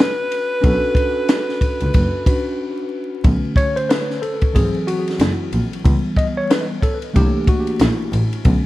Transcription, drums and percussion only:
0.00 snare loud
0.32 ride medium
0.64 kick loud
0.64 ride medium
0.95 kick medium
0.95 ride medium
1.29 snare loud
1.29 hi-hat pedal medium
1.29 ride medium
1.49 snare soft
1.61 kick medium
1.61 ride medium
1.80 ride soft
1.94 kick loud
1.94 ride medium
2.26 kick medium
2.26 ride medium
3.24 kick loud
3.24 ride medium
3.56 kick medium
3.56 ride medium
3.77 ride soft
3.90 snare loud
3.90 hi-hat pedal soft
3.90 ride medium
4.10 snare soft
4.23 ride medium
4.41 kick medium
4.41 ride soft
4.56 kick medium
4.56 ride medium
4.88 ride medium
5.08 snare soft
5.08 ride soft
5.19 snare loud
5.19 hi-hat pedal soft
5.19 ride medium
5.52 ride medium
5.73 ride soft
5.85 kick loud
5.85 ride medium
6.16 kick medium
6.16 ride medium
6.51 snare loud
6.51 hi-hat pedal soft
6.51 ride medium
6.82 kick medium
6.82 ride medium
7.02 ride soft
7.16 kick medium
7.16 ride medium
7.47 kick medium
7.47 ride medium
7.67 ride soft
7.79 snare loud
7.79 hi-hat pedal medium
7.79 ride medium
8.13 ride medium
8.33 ride soft
8.45 kick loud
8.45 ride medium

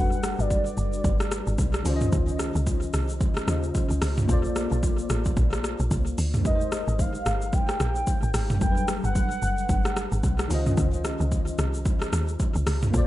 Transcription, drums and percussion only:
0.12 shaker soft
0.23 cross-stick loud
0.23 shaker medium
0.40 shaker medium
0.50 kick loud
0.50 shaker medium
0.66 shaker medium
0.77 shaker medium
0.93 shaker medium
1.04 kick loud
1.04 shaker medium
1.20 cross-stick medium
1.20 shaker medium
1.32 cross-stick loud
1.32 shaker loud
1.47 shaker medium
1.58 kick loud
1.58 shaker medium
1.74 cross-stick medium
1.74 shaker medium
1.85 open hi-hat medium
1.85 shaker loud
2.01 mid tom loud
2.01 shaker medium
2.12 kick loud
2.12 shaker medium
2.28 shaker soft
2.39 cross-stick medium
2.39 shaker medium
2.56 shaker medium
2.67 kick loud
2.67 shaker medium
2.82 shaker medium
2.93 cross-stick medium
2.93 shaker medium
3.09 shaker medium
3.21 kick loud
3.21 shaker medium
3.37 cross-stick loud
3.37 shaker medium
3.48 cross-stick loud
3.48 shaker loud
3.63 shaker medium
3.75 kick loud
3.75 shaker medium
3.90 shaker medium
4.02 cross-stick loud
4.02 open hi-hat medium
4.02 shaker loud
4.17 mid tom loud
4.17 shaker medium
4.29 kick loud
4.29 shaker medium
4.45 shaker soft
4.56 cross-stick loud
4.56 shaker loud
4.72 shaker medium
4.83 kick loud
4.83 shaker medium
4.99 shaker medium
5.10 cross-stick loud
5.10 shaker medium
5.25 kick loud
5.25 shaker medium
5.37 kick loud
5.37 shaker medium
5.53 cross-stick loud
5.53 shaker medium
5.64 cross-stick medium
5.64 shaker loud
5.80 shaker medium
5.91 kick loud
5.91 shaker medium
6.07 shaker medium
6.18 open hi-hat medium
6.18 shaker loud
6.34 mid tom loud
6.34 shaker medium
6.45 kick loud
6.45 shaker medium
6.61 shaker soft
6.72 cross-stick loud
6.72 shaker medium
6.88 shaker medium
6.99 kick loud
6.99 shaker medium
7.15 shaker medium
7.26 cross-stick loud
7.26 shaker medium
7.42 shaker medium
7.53 kick loud
7.53 shaker medium
7.69 cross-stick loud
7.69 shaker medium
7.80 cross-stick loud
7.80 shaker loud
7.95 shaker medium
8.07 kick loud
8.07 shaker medium
8.23 shaker medium
8.34 cross-stick loud
8.34 open hi-hat medium
8.34 shaker loud
8.50 mid tom loud
8.50 shaker medium
8.61 kick loud
8.61 shaker medium
8.77 shaker soft
8.88 cross-stick loud
8.88 shaker medium
9.04 shaker medium
9.15 kick loud
9.15 shaker medium
9.31 shaker medium
9.42 shaker medium
9.58 shaker medium
9.69 kick loud
9.69 shaker medium
9.85 cross-stick loud
9.85 shaker medium
9.97 cross-stick loud
9.97 shaker loud
10.12 shaker medium
10.23 kick loud
10.23 shaker medium
10.39 cross-stick loud
10.39 shaker medium
10.51 open hi-hat medium
10.51 shaker loud
10.66 mid tom loud
10.66 shaker medium
10.77 kick loud
10.77 shaker medium
10.93 shaker soft
11.05 cross-stick medium
11.05 shaker medium
11.21 shaker medium
11.32 kick loud
11.32 shaker medium
11.47 shaker medium
11.59 cross-stick loud
11.59 shaker medium
11.74 shaker medium
11.85 kick loud
11.85 shaker medium
12.02 cross-stick loud
12.02 shaker medium
12.13 cross-stick loud
12.13 shaker loud
12.28 shaker medium
12.40 kick loud
12.40 shaker medium
12.55 shaker medium
12.67 cross-stick loud
12.67 open hi-hat medium
12.67 shaker loud
12.82 mid tom loud
12.82 shaker medium
12.94 kick loud
12.94 shaker medium

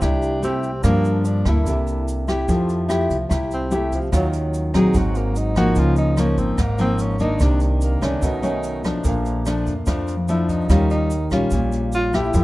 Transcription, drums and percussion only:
0.01 kick medium
0.01 cross-stick medium
0.01 closed hi-hat soft
0.01 shaker medium
0.22 closed hi-hat soft
0.22 shaker soft
0.43 closed hi-hat soft
0.43 shaker medium
0.63 closed hi-hat soft
0.63 shaker soft
0.83 kick soft
0.83 cross-stick medium
0.83 closed hi-hat soft
0.83 shaker medium
1.04 closed hi-hat soft
1.04 shaker soft
1.24 closed hi-hat soft
1.24 shaker medium
1.45 kick medium
1.45 cross-stick medium
1.45 closed hi-hat soft
1.45 shaker soft
1.66 kick medium
1.66 closed hi-hat soft
1.66 shaker medium
1.87 closed hi-hat soft
1.87 shaker soft
2.08 closed hi-hat soft
2.08 shaker medium
2.28 cross-stick medium
2.28 closed hi-hat soft
2.28 shaker soft
2.48 kick medium
2.48 closed hi-hat soft
2.48 shaker medium
2.69 closed hi-hat soft
2.69 shaker soft
2.90 cross-stick medium
2.90 closed hi-hat soft
2.90 shaker medium
3.10 kick soft
3.10 closed hi-hat soft
3.10 shaker soft
3.31 kick medium
3.31 cross-stick medium
3.31 closed hi-hat medium
3.31 shaker medium
3.51 closed hi-hat soft
3.51 shaker soft
3.71 closed hi-hat soft
3.71 shaker medium
3.92 kick soft
3.92 closed hi-hat soft
3.92 shaker soft
4.12 kick soft
4.12 cross-stick medium
4.12 closed hi-hat medium
4.12 shaker medium
4.33 closed hi-hat soft
4.33 shaker soft
4.54 closed hi-hat soft
4.54 shaker medium
4.74 kick soft
4.74 cross-stick medium
4.74 closed hi-hat soft
4.74 shaker soft
4.94 kick medium
4.94 closed hi-hat medium
4.94 shaker medium
5.15 closed hi-hat soft
5.15 shaker soft
5.36 closed hi-hat soft
5.36 shaker medium
5.56 kick soft
5.56 cross-stick medium
5.56 closed hi-hat soft
5.56 shaker soft
5.75 kick soft
5.75 closed hi-hat soft
5.75 shaker medium
5.96 closed hi-hat soft
5.96 shaker soft
6.17 cross-stick medium
6.17 closed hi-hat soft
6.17 shaker medium
6.37 kick soft
6.37 closed hi-hat soft
6.37 shaker soft
6.58 kick medium
6.58 cross-stick medium
6.58 closed hi-hat medium
6.58 shaker medium
6.78 closed hi-hat soft
6.78 shaker soft
6.98 closed hi-hat soft
6.98 shaker medium
7.19 kick soft
7.19 closed hi-hat soft
7.19 shaker soft
7.39 kick medium
7.39 cross-stick medium
7.39 closed hi-hat medium
7.39 shaker medium
7.60 closed hi-hat soft
7.60 shaker soft
7.81 closed hi-hat soft
7.81 shaker medium
8.02 kick soft
8.02 cross-stick medium
8.02 closed hi-hat medium
8.02 shaker soft
8.22 kick medium
8.22 closed hi-hat medium
8.22 shaker medium
8.43 closed hi-hat soft
8.43 shaker soft
8.63 closed hi-hat soft
8.63 shaker medium
8.84 kick soft
8.84 cross-stick medium
8.84 closed hi-hat soft
8.84 shaker soft
9.04 kick medium
9.04 closed hi-hat soft
9.04 shaker medium
9.25 closed hi-hat soft
9.25 shaker soft
9.46 cross-stick medium
9.46 closed hi-hat soft
9.46 shaker medium
9.66 kick soft
9.66 closed hi-hat soft
9.66 shaker soft
9.86 kick medium
9.86 cross-stick medium
9.86 closed hi-hat soft
9.86 shaker medium
10.08 closed hi-hat soft
10.08 shaker soft
10.28 closed hi-hat soft
10.28 shaker medium
10.49 kick soft
10.49 closed hi-hat soft
10.49 shaker soft
10.69 kick medium
10.69 cross-stick medium
10.69 closed hi-hat medium
10.69 shaker medium
10.90 closed hi-hat soft
10.90 shaker soft
11.10 closed hi-hat soft
11.10 shaker medium
11.31 kick soft
11.31 cross-stick medium
11.31 closed hi-hat soft
11.31 shaker soft
11.51 kick medium
11.51 closed hi-hat medium
11.51 shaker medium
11.72 closed hi-hat soft
11.72 shaker soft
11.92 closed hi-hat soft
11.92 shaker medium
12.13 kick soft
12.13 cross-stick medium
12.13 closed hi-hat soft
12.13 shaker soft
12.34 kick medium
12.34 closed hi-hat medium
12.34 shaker medium

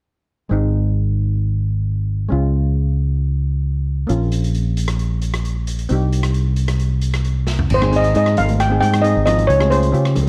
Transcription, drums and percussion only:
4.09 closed hi-hat soft
4.32 closed hi-hat medium
4.44 closed hi-hat medium
4.55 closed hi-hat soft
4.77 closed hi-hat medium
4.88 cross-stick medium
4.88 closed hi-hat medium
4.99 closed hi-hat medium
5.21 closed hi-hat medium
5.34 cross-stick medium
5.34 closed hi-hat medium
5.45 closed hi-hat medium
5.67 closed hi-hat medium
5.79 closed hi-hat medium
5.89 closed hi-hat medium
6.12 closed hi-hat medium
6.23 cross-stick medium
6.23 closed hi-hat medium
6.34 closed hi-hat medium
6.56 closed hi-hat medium
6.68 cross-stick medium
6.68 closed hi-hat medium
6.79 closed hi-hat medium
7.01 closed hi-hat medium
7.14 cross-stick medium
7.14 closed hi-hat soft
7.24 closed hi-hat soft
7.47 snare soft
7.59 floor tom medium
7.70 crash medium
7.82 cross-stick medium
7.82 high conga medium
7.92 closed hi-hat medium
8.04 closed hi-hat medium
8.15 closed hi-hat medium
8.26 cross-stick medium
8.37 closed hi-hat medium
8.37 low conga medium
8.49 closed hi-hat medium
8.49 high conga medium
8.60 cross-stick medium
8.60 closed hi-hat medium
8.82 closed hi-hat medium
8.93 cross-stick medium
8.93 closed hi-hat medium
8.93 high conga medium
9.04 closed hi-hat medium
9.26 cross-stick medium
9.26 closed hi-hat medium
9.26 low conga medium
9.39 closed hi-hat medium
9.50 closed hi-hat medium
9.60 cross-stick medium
9.60 high conga medium
9.72 closed hi-hat medium
9.83 closed hi-hat medium
9.94 closed hi-hat soft
10.05 cross-stick medium
10.16 closed hi-hat medium
10.16 low conga medium

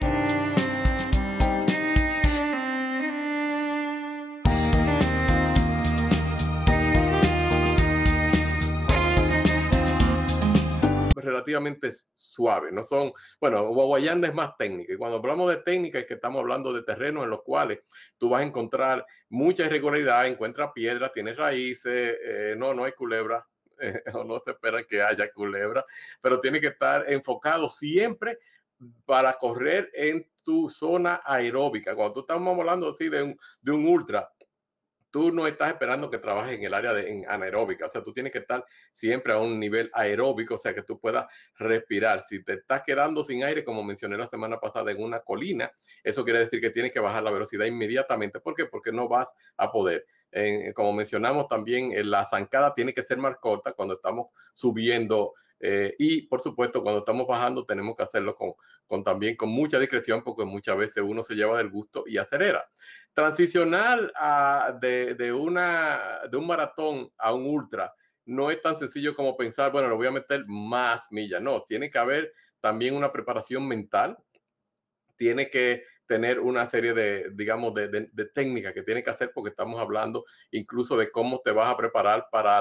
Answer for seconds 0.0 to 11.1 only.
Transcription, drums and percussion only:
0.02 kick loud
0.02 closed hi-hat medium
0.29 closed hi-hat medium
0.57 snare medium
0.57 closed hi-hat medium
0.85 kick medium
0.85 closed hi-hat soft
0.99 snare soft
0.99 closed hi-hat soft
1.12 kick medium
1.12 closed hi-hat medium
1.40 kick medium
1.40 closed hi-hat medium
1.68 snare loud
1.68 closed hi-hat medium
1.96 kick medium
1.96 closed hi-hat medium
2.24 kick medium
2.24 crash medium
4.45 kick loud
4.45 crash medium
4.73 kick medium
4.73 closed hi-hat medium
5.01 snare loud
5.01 closed hi-hat medium
5.28 kick medium
5.28 closed hi-hat medium
5.55 kick medium
5.55 closed hi-hat medium
5.84 closed hi-hat medium
5.98 closed hi-hat soft
6.11 snare medium
6.11 closed hi-hat medium
6.39 closed hi-hat medium
6.67 kick loud
6.67 closed hi-hat medium
6.95 kick medium
6.95 closed hi-hat medium
7.23 snare loud
7.23 closed hi-hat medium
7.50 closed hi-hat medium
7.65 snare soft
7.78 kick medium
7.78 closed hi-hat medium
8.06 kick medium
8.06 closed hi-hat medium
8.33 snare loud
8.33 closed hi-hat medium
8.62 closed hi-hat medium
8.89 kick loud
8.89 closed hi-hat medium
9.17 kick medium
9.17 closed hi-hat medium
9.45 snare loud
9.45 closed hi-hat medium
9.73 kick medium
9.73 closed hi-hat medium
9.86 snare soft
9.86 closed hi-hat soft
10.00 kick medium
10.00 closed hi-hat medium
10.29 closed hi-hat medium
10.42 closed hi-hat soft
10.55 snare loud
10.55 closed hi-hat medium
10.83 closed hi-hat medium

